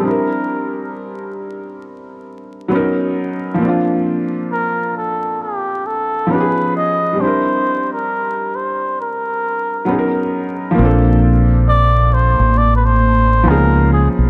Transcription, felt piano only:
X:1
M:4/4
L:1/8
Q:"Swing 16ths" 1/4=67
K:Bblyd
V:1 name="Felt piano"
[G,CDEB]6 [^F,=B,_D^D^A]2 | [F,B,CDF]6 [F,_C_D_EG_A]2 | [G,CDEB]6 [^F,=B,_D^D_A^A]2 | [F,B,CDA]6 [F,_C_D_E_A]2 |]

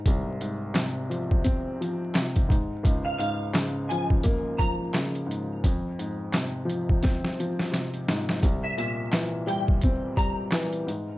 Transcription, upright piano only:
X:1
M:4/4
L:1/8
Q:"Swing 16ths" 1/4=86
K:Fm
V:1 name="Upright piano" clef=bass
[C,,A,,] A,, C, F, C F, C, A,, | D,, A,, D, F, B, F, D, A,, | F,, A,, C, F, C F, C, A,, | C,, B,, =E, G, C G, E, A,, |]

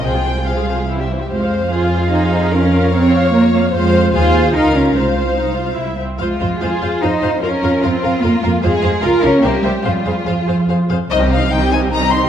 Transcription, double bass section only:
X:1
M:3/4
L:1/8
Q:1/4=147
K:Fm
V:1 name="Double bass section" clef=bass
C,,4- C,, z | F,,6- | F,,6 | F,,2 E,,2 D,,2 |
C,,4 C,, z | F,, F,, F,, F,, F,, F,, | F,, F,, F,, F,, F,, F,, | F,, F,, D,, D,, C,, C,, |
F,, F,, F,, F,, F,, F,, | [K:Cm] C,,2 C,,2 C,,2 |]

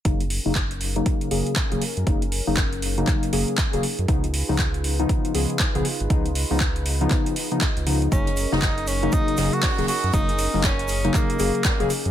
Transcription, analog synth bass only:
X:1
M:4/4
L:1/16
Q:"Swing 16ths" 1/4=119
K:F#
V:1 name="Analog synth bass" clef=bass
F,,,3 F,,,4- F,,, z2 F,,, z2 D,,, z F,, | F,,,3 F,,,4- F,,, z2 F,,, z2 D,,, z F,, | C,,3 C,,4- C,, z2 C,, z2 B,,, z G,,, | C,,3 C,,4- C,, z4 z C,,3 |
F,,,3 F,,,4- F,,, z2 F,,, z2 D,,, z F,, | F,,,3 F,,,4- F,,, z2 F,,, z2 D,,, z F,, |]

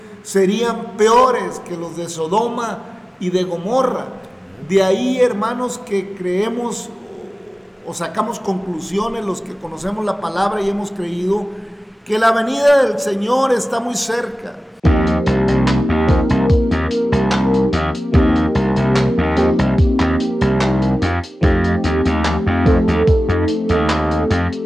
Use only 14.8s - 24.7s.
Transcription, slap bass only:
X:1
M:4/4
L:1/16
Q:1/4=73
K:Eblyd
V:1 name="Slap bass" clef=bass
E,,2 C,, C,,2 E,,2 C,, z E,, z C,,3 E,, z | E,,2 C,, C,,2 E,,2 C,, z E,, z C,,3 F,, z | F,,2 E,, E,,2 F,,2 E,, z F,, z E,,3 F,, z |]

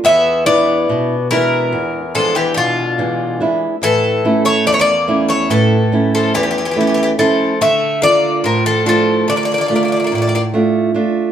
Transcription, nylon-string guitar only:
X:1
M:9/8
L:1/8
Q:3/8=48
K:Dm
V:1 name="Nylon-string guitar"
E,, [^G,DE] =B,, [G,DE] E,, [E,G,D] B,, [E,G,D] [G,DE] | A,, [A,^CE] E,, [A,CE] A,, [A,CE] E,, [A,CE] [A,CE] | D, [DFA] A,, [A,DF] D, [A,DF] A,, [A,DF] [A,DF] |]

